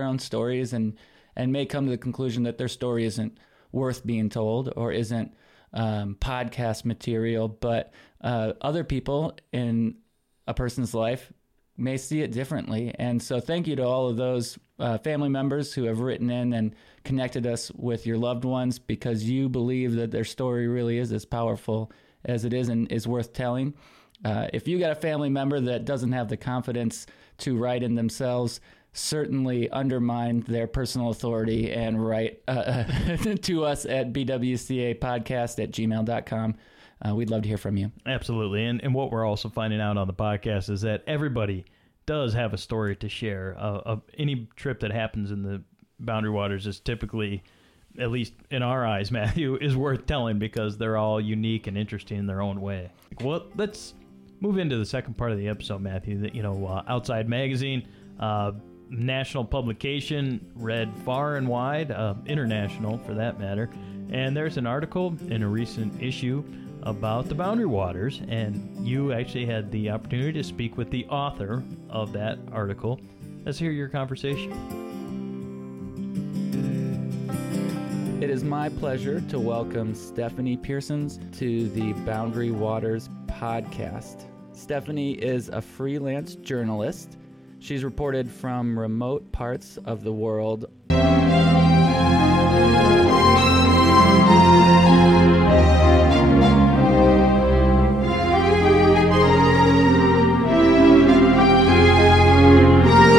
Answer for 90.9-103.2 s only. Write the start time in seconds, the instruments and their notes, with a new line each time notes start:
Already playing: double bass section E1, cello section E2, viola section C4, violin section G4 C5 E5
90.98 viola section C#4
91.28 viola section C4, violin section F5
91.59 violin section G5
91.87 double bass section F1, cello section F2, viola section C4, violin section F4 C5 G#5
92.18 viola section D#4
92.48 viola section A#3 F4, violin section F4 G#5
92.78 viola section G#3
93.08 double bass section F1, cello section F2, viola section A#3 C4, violin section G4 C5 C6
93.39 violin section E6
93.68 viola section C4 E4, violin section G4 C5 C6
93.98 viola section G3
94.27 double bass section F1, cello section F2, viola section G#3 F4, violin section F4 A#5
94.58 viola section A#3
94.87 viola section C4 F4, violin section G#4 G#5
95.18 viola section C4
95.48 double bass section D#2, cello section D#2, viola section C4, violin section G4 D#5
95.81 violin section F4
96.10 double bass section C#2, cello section C#2, viola section A#3 C#4, violin section F4 A#4 F5
96.43 violin section F5
96.74 cello section C2, double bass section C2, viola section G3 D#4, violin section G4 C5
97.38 double bass section C2, cello section C2, viola section G3 E4, violin section G4 C5
97.71 cello section C#2
98.02 double bass section F1, viola section C4 G#4, cello section F4, violin section F5
98.33 cello section G4, violin section G5
98.49 cello section G#4, violin section G#5
98.63 viola section D#4, cello section G4, violin section G5
98.95 cello section G#4, violin section G#5
99.10 cello section C5, violin section C6
99.24 viola section C#4, cello section A#4, violin section A#5
99.86 viola section C4 G4
100.17 viola section A#3
100.47 double bass section E1, viola section C4 G4, cello section E4, violin section E5
100.76 viola section C#4
101.07 viola section C4, cello section F4, violin section F5
101.38 cello section G4, violin section G5
101.67 double bass section F1, viola section C4 F4, cello section G#4, violin section G#5
101.97 viola section D#4
102.26 viola section C#4 F4
102.56 viola section C4
102.85 viola section A#3 G4, cello section A#4, violin section A#5
103.15 viola section C#4